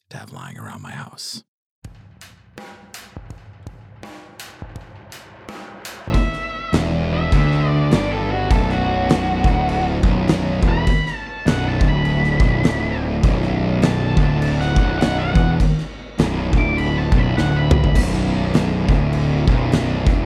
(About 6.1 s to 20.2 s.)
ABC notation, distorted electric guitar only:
X:1
M:4/4
L:1/8
Q:"Swing" 1/4=102
K:Bm
V:1 name="Distorted electric guitar" clef=bass
z2 E,,2 D,2 G,,2 | B,,,3 D,,2 B,,,2 E,, | z2 B,,, D,,2 B,,, D,,2 | B,,,3 D,,2 B,,,2 E,, |
z2 B,,, D,,2 B,,, D,,2 | B,,,3 D,,2 B,,,2 E,, |]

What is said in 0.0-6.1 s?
to have lying around my house.